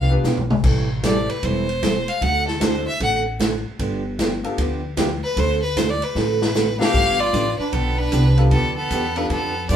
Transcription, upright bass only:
0.00 0.18 C2 medium
0.24 0.58 B1 medium
0.64 1.27 A1 medium
1.43 2.06 E1 medium
2.21 2.85 D2 medium
3.00 3.64 A1 medium
3.79 4.42 G1 medium
4.58 5.21 D2 medium
5.37 6.00 D2 loud
6.15 6.78 A1 medium
6.94 7.32 G1 medium
7.33 7.57 A1 medium
7.59 muted upright bass stroke soft
7.73 8.11 B1 medium
8.12 8.50 C2 medium
8.51 8.90 D2 medium
8.91 9.29 E2 loud
9.30 9.68 F2 medium
9.69 9.75 G2 medium

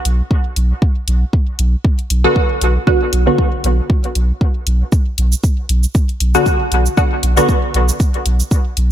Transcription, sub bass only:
0.05 0.22 B1 medium
0.56 0.73 B1 medium
1.08 1.24 B1 loud
1.59 1.76 B1 loud
2.10 2.27 B1 medium
2.61 2.78 B1 medium
3.13 3.29 B1 loud
3.64 3.81 B1 loud
4.15 4.32 B1 medium
4.67 4.83 B1 medium
5.18 5.35 B1 loud
5.69 5.86 B1 loud
6.20 6.37 B1 medium
6.72 6.88 B1 medium
7.23 7.40 B1 loud
7.74 7.91 B1 loud
8.26 8.42 B1 medium
8.77 8.91 B1 medium

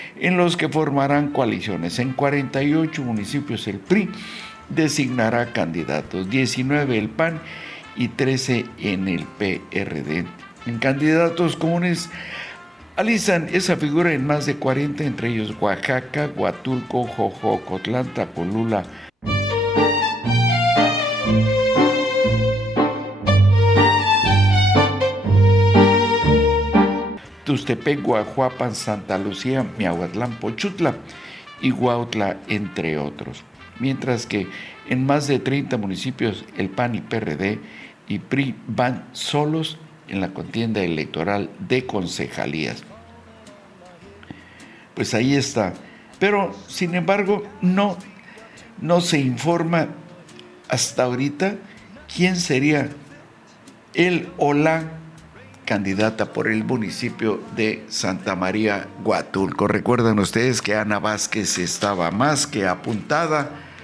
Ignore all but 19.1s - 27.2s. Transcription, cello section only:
19.26 19.66 G2 soft
20.27 20.66 A#2 soft
21.27 21.67 A2 soft
22.27 22.66 A2 medium
23.27 23.66 G2 medium
24.26 24.66 G2 medium
25.25 25.64 G2 medium
26.25 26.64 D2 medium

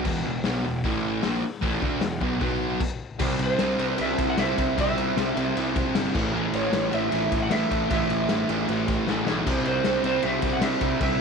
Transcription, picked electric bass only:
0.05 0.23 E1 medium
0.24 0.42 E1 medium
0.44 0.62 B1 medium
0.63 0.82 E1 medium
0.84 1.20 A1 medium
1.23 1.41 A#1 loud
1.43 muted picked electric bass stroke soft
1.62 1.81 A1 medium
1.82 2.00 D2 loud
2.01 2.19 E1 medium
2.21 2.40 B1 medium
2.41 2.77 B1 medium
3.20 3.33 C2 medium
3.39 3.53 C2 loud
3.60 3.73 C2 medium
3.79 3.93 C2 loud
3.99 4.13 C2 loud
4.19 4.32 C2 medium
4.38 4.52 C2 loud
4.57 4.71 C2 medium
4.78 4.91 C2 loud
4.97 5.11 C2 medium
5.17 5.30 C2 loud
5.36 5.50 C2 loud
5.57 5.84 C2 loud
5.95 6.09 G1 medium
6.15 6.28 A1 loud
6.34 6.48 A1 medium
6.53 6.67 A1 medium
6.74 6.87 A1 loud
6.93 7.07 A1 loud
7.12 7.26 A1 loud
7.32 7.45 A1 loud
7.50 7.64 A1 medium
7.71 7.85 A1 loud
7.90 8.04 A1 medium
8.10 8.24 A1 loud
8.29 8.43 A1 medium
8.49 8.63 A1 medium
8.69 8.96 A1 medium
9.09 9.22 A1 loud
9.26 9.40 B1 loud
9.46 9.60 C2 loud
9.65 9.79 C2 loud
9.85 9.99 C2 medium
10.04 10.18 C2 medium
10.23 10.37 C2 medium
10.43 10.57 C2 medium
10.60 10.75 C2 medium
10.81 10.95 C2 medium
11.00 11.14 C2 medium

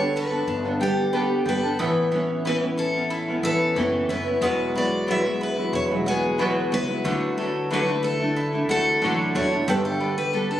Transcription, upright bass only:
0.00 0.44 G1 loud
0.47 1.42 G1 loud
1.46 1.76 G1 medium
1.80 3.40 A1 loud
3.43 3.74 A1 medium
3.76 4.06 F#1 medium
4.09 4.39 F#1 medium
4.41 5.69 E1 loud
5.73 6.68 E1 medium
6.72 7.02 C#2 medium
7.04 8.65 D2 loud
8.69 8.99 D2 medium
9.02 9.32 A1 medium
9.35 9.65 E1 medium
9.68 10.60 G1 loud

